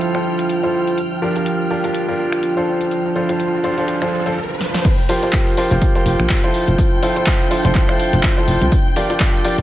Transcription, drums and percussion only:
0.01 closed hi-hat
0.15 finger snap
0.39 closed hi-hat
0.49 closed hi-hat
0.87 closed hi-hat
0.98 closed hi-hat
1.36 closed hi-hat
1.46 closed hi-hat
1.84 closed hi-hat
1.95 closed hi-hat
2.32 finger snap, closed hi-hat
2.43 closed hi-hat
2.81 closed hi-hat
2.91 closed hi-hat
3.29 closed hi-hat
3.40 closed hi-hat
3.64 closed hi-hat
3.78 closed hi-hat
3.88 closed hi-hat
4.02 finger snap
4.26 closed hi-hat
4.61 snare
4.74 snare
4.85 kick, closed hi-hat, crash, tambourine
5.09 open hi-hat, tambourine
5.23 snare, closed hi-hat
5.33 kick, snare, clap, closed hi-hat, tambourine
5.47 snare
5.57 open hi-hat, tambourine
5.71 closed hi-hat
5.82 kick, closed hi-hat, tambourine
5.95 closed hi-hat
6.06 open hi-hat, tambourine
6.20 finger snap, closed hi-hat
6.30 kick, snare, clap, closed hi-hat, tambourine
6.44 closed hi-hat
6.54 open hi-hat, tambourine
6.68 closed hi-hat
6.78 kick, closed hi-hat, tambourine
7.03 open hi-hat, tambourine
7.16 closed hi-hat
7.26 kick, snare, clap, closed hi-hat, tambourine
7.51 open hi-hat, tambourine
7.65 closed hi-hat
7.75 kick, clap, closed hi-hat, tambourine
7.89 finger snap, snare
7.99 open hi-hat, tambourine
8.13 snare, closed hi-hat
8.23 kick, snare, clap, closed hi-hat, tambourine
8.37 snare
8.48 open hi-hat, tambourine
8.62 closed hi-hat
8.72 kick, closed hi-hat, tambourine
8.96 open hi-hat, tambourine
9.10 snare, closed hi-hat
9.20 kick, snare, clap, closed hi-hat, tambourine
9.34 snare
9.45 open hi-hat, tambourine
9.58 closed hi-hat

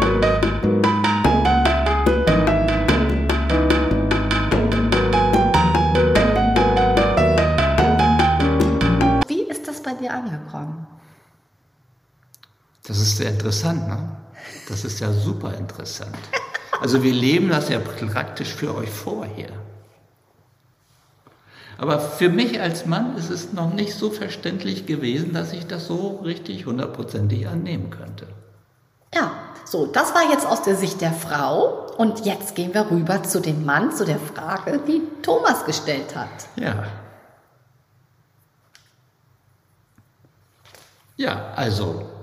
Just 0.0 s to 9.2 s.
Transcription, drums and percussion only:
0.02 high bongo, high conga, high timbale
0.22 high conga, high timbale
0.43 high bongo, high conga, high timbale, low timbale
0.63 high bongo, high conga
0.84 high bongo, high timbale
1.04 high bongo, high conga, high timbale
1.25 high bongo, low bongo, high conga, low timbale
1.45 high bongo, high conga, high timbale
1.65 high bongo, high conga, high timbale
1.86 high bongo, high conga, high timbale
2.06 high bongo, high conga, low timbale
2.28 high conga, low conga, high timbale
2.47 high bongo, high conga
2.68 high bongo, high conga, high timbale
2.88 high bongo, low bongo, high conga, high timbale, low timbale
3.09 high bongo, high conga
3.30 high bongo, high conga, high timbale
3.50 high timbale
3.70 high bongo, high conga, high timbale, low timbale
3.91 high bongo, high conga
4.11 high bongo, high conga, high timbale
4.31 high bongo, high conga, high timbale
4.51 high bongo, low bongo, high conga, low timbale
4.72 high bongo, high conga, high timbale
4.92 high bongo, high conga, high timbale
5.13 high bongo, high conga, high timbale
5.33 high bongo, high conga, low timbale
5.54 high conga, low conga, high timbale
5.75 high bongo, high conga
5.95 high bongo, high conga, high timbale
6.15 high bongo, low bongo, high conga, high timbale, low timbale
6.36 high bongo, high conga
6.56 high bongo, high conga, high timbale
6.77 high conga, high timbale
6.97 high bongo, high conga, high timbale, low timbale
7.17 high bongo, high conga
7.38 high bongo, high conga, high timbale
7.58 high bongo, high conga, high timbale
7.78 high bongo, low bongo, high conga, low timbale
7.99 high bongo, high conga, high timbale
8.19 high bongo, high conga, high timbale
8.40 high bongo, high conga, high timbale
8.60 high bongo, high conga, low timbale
8.81 high conga, low conga, high timbale
9.01 high bongo, high conga

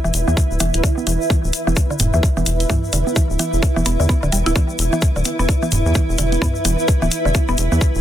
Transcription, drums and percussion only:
0.05 shaker
0.14 closed hi-hat, shaker
0.28 high conga, shaker
0.37 kick, shaker
0.51 shaker
0.60 closed hi-hat, high conga, shaker
0.74 closed hi-hat, shaker
0.84 kick, shaker
0.97 high conga, shaker
1.07 closed hi-hat, shaker
1.22 shaker
1.30 kick, high conga, shaker
1.44 shaker
1.53 closed hi-hat, shaker
1.67 high conga, shaker
1.76 kick, shaker
1.91 shaker
1.99 closed hi-hat, mid tom, high conga, shaker
2.14 shaker
2.23 kick, shaker
2.37 high conga, shaker
2.46 closed hi-hat, shaker
2.60 closed hi-hat, shaker
2.70 kick, mid tom, high conga, shaker
2.84 shaker
2.93 closed hi-hat, shaker
3.07 high conga, shaker
3.16 kick, shaker
3.31 shaker
3.39 closed hi-hat, high conga, shaker
3.53 shaker
3.63 kick, shaker
3.77 high conga, shaker
3.86 closed hi-hat, shaker
4.00 shaker
4.09 kick, high conga, shaker
4.23 shaker
4.32 closed hi-hat, shaker
4.46 closed hi-hat, high conga, shaker
4.56 kick, high conga, shaker
4.69 shaker
4.79 closed hi-hat, shaker
4.92 high conga, shaker
5.02 kick, shaker
5.16 shaker
5.25 closed hi-hat, high conga, shaker
5.40 shaker
5.49 kick, shaker
5.63 high conga, shaker
5.72 closed hi-hat, mid tom, shaker
5.86 shaker
5.95 kick, high conga, shaker
6.10 shaker
6.18 closed hi-hat, shaker
6.32 closed hi-hat, high conga, shaker
6.42 kick, mid tom, shaker
6.55 shaker
6.65 closed hi-hat, high conga, shaker
6.79 shaker
6.88 kick, shaker
7.02 high conga, shaker
7.11 closed hi-hat, shaker
7.27 shaker
7.34 kick, high conga, shaker
7.48 shaker
7.58 closed hi-hat, shaker
7.72 high conga, shaker
7.81 kick, shaker
7.95 shaker

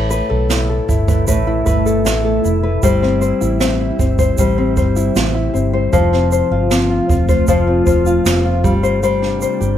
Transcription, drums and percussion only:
0.11 shaker
0.50 snare, shaker
0.89 kick, shaker
1.08 kick, shaker
1.28 kick, shaker
1.66 kick, shaker
1.86 shaker
2.06 snare, shaker
2.45 shaker
2.83 kick, shaker
3.03 snare
3.22 shaker
3.42 shaker
3.60 snare, shaker
3.99 kick, shaker
4.19 kick, shaker
4.38 kick, shaker
4.77 kick, shaker
4.96 shaker
5.16 snare, shaker
5.55 shaker
5.93 kick, shaker
6.13 snare
6.32 shaker
6.71 snare, shaker
7.09 kick, shaker
7.29 kick, shaker
7.47 kick, shaker
7.87 kick, shaker
8.06 shaker
8.26 snare, shaker
8.64 kick, shaker
8.84 shaker
9.03 shaker
9.22 snare
9.41 shaker
9.62 shaker

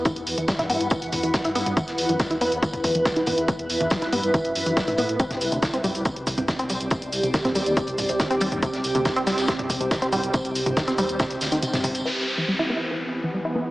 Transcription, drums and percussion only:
0.05 kick, closed hi-hat, mid tom, tambourine
0.16 closed hi-hat
0.26 open hi-hat, tambourine
0.38 closed hi-hat
0.48 kick, snare, closed hi-hat, tambourine
0.59 snare, closed hi-hat, mid tom
0.70 open hi-hat, tambourine
0.81 closed hi-hat
0.90 kick, closed hi-hat, tambourine
1.02 closed hi-hat
1.12 mid tom, open hi-hat, tambourine
1.23 closed hi-hat
1.34 kick, snare, closed hi-hat, tambourine
1.44 closed hi-hat
1.55 open hi-hat, tambourine
1.66 closed hi-hat, mid tom
1.77 kick, closed hi-hat, tambourine
1.87 snare, closed hi-hat
1.98 open hi-hat, tambourine
2.09 closed hi-hat
2.19 kick, snare, closed hi-hat, mid tom, tambourine
2.31 closed hi-hat
2.41 open hi-hat, tambourine
2.52 closed hi-hat
2.63 kick, closed hi-hat, tambourine
2.73 closed hi-hat, mid tom
2.84 kick, open hi-hat, tambourine
2.95 closed hi-hat
3.05 kick, snare, closed hi-hat, tambourine
3.16 closed hi-hat
3.26 mid tom, open hi-hat, tambourine
3.38 closed hi-hat
3.48 kick, closed hi-hat, tambourine
3.59 closed hi-hat
3.69 open hi-hat, tambourine
3.81 closed hi-hat, mid tom
3.90 kick, snare, closed hi-hat, tambourine
4.02 snare, closed hi-hat
4.13 open hi-hat, tambourine
4.23 closed hi-hat
4.34 kick, closed hi-hat, mid tom, tambourine
4.45 closed hi-hat
4.55 open hi-hat, tambourine
4.66 closed hi-hat
4.77 kick, snare, closed hi-hat, tambourine
4.88 closed hi-hat, mid tom
4.98 open hi-hat, tambourine
5.09 closed hi-hat
5.19 kick, closed hi-hat, tambourine, shaker
5.31 snare, closed hi-hat, mid tom, shaker
5.41 open hi-hat, tambourine, shaker
5.52 closed hi-hat, shaker
5.62 kick, snare, closed hi-hat, tambourine, shaker
5.74 closed hi-hat, shaker
5.84 mid tom, open hi-hat, tambourine, shaker
5.95 closed hi-hat, shaker
6.05 kick, closed hi-hat, tambourine, shaker
6.16 closed hi-hat
6.27 kick, open hi-hat, tambourine, shaker
6.38 closed hi-hat, mid tom, shaker
6.48 kick, snare, closed hi-hat, tambourine, shaker
6.59 closed hi-hat, shaker
6.69 open hi-hat, tambourine, shaker
6.81 closed hi-hat, shaker
6.90 kick, closed hi-hat, mid tom, tambourine, shaker
7.02 closed hi-hat, shaker
7.13 open hi-hat, tambourine, shaker
7.23 closed hi-hat, shaker
7.34 kick, snare, closed hi-hat, tambourine, shaker
7.45 snare, closed hi-hat, mid tom, shaker
7.55 open hi-hat, tambourine, shaker
7.66 closed hi-hat, shaker
7.77 kick, closed hi-hat, tambourine, shaker
7.87 closed hi-hat, shaker
7.98 mid tom, open hi-hat, tambourine, shaker
8.09 closed hi-hat, shaker
8.19 kick, snare, closed hi-hat, tambourine, shaker
8.31 closed hi-hat, shaker
8.41 open hi-hat, tambourine, shaker
8.52 closed hi-hat, mid tom, shaker
8.63 kick, closed hi-hat, tambourine, shaker
8.73 snare, closed hi-hat, shaker
8.84 open hi-hat, tambourine, shaker
8.95 closed hi-hat, shaker
9.05 kick, snare, closed hi-hat, mid tom, tambourine, shaker
9.16 closed hi-hat, shaker
9.26 snare, open hi-hat, tambourine, shaker
9.37 snare, closed hi-hat, tambourine, shaker
9.48 kick, snare, closed hi-hat, tambourine, shaker
9.59 closed hi-hat, mid tom
9.70 kick, open hi-hat, tambourine, shaker
9.81 closed hi-hat, shaker
9.91 kick, snare, closed hi-hat, tambourine, shaker
10.02 closed hi-hat, shaker
10.12 mid tom, open hi-hat, tambourine, shaker
10.23 closed hi-hat, shaker
10.33 kick, closed hi-hat, tambourine, shaker
10.45 closed hi-hat, shaker
10.55 open hi-hat, tambourine, shaker
10.66 closed hi-hat, mid tom, shaker
10.77 kick, snare, closed hi-hat, tambourine, shaker
10.88 snare, closed hi-hat, shaker
10.98 kick, open hi-hat, tambourine, shaker
11.09 closed hi-hat, shaker
11.19 kick, snare, closed hi-hat, mid tom, tambourine, shaker
11.30 closed hi-hat, shaker
11.41 snare, open hi-hat, tambourine, shaker
11.52 closed hi-hat, shaker
11.63 closed hi-hat, tambourine, shaker
11.73 snare, closed hi-hat, mid tom, tambourine, shaker
11.84 closed hi-hat, open hi-hat, shaker
11.95 closed hi-hat, tambourine, shaker
12.05 closed hi-hat
12.16 closed hi-hat
12.27 closed hi-hat
12.38 closed hi-hat
12.48 closed hi-hat
12.59 closed hi-hat
12.70 closed hi-hat
12.81 closed hi-hat
12.91 closed hi-hat
13.02 closed hi-hat
13.13 closed hi-hat
13.23 closed hi-hat
13.34 closed hi-hat
13.45 closed hi-hat
13.55 closed hi-hat
13.66 closed hi-hat

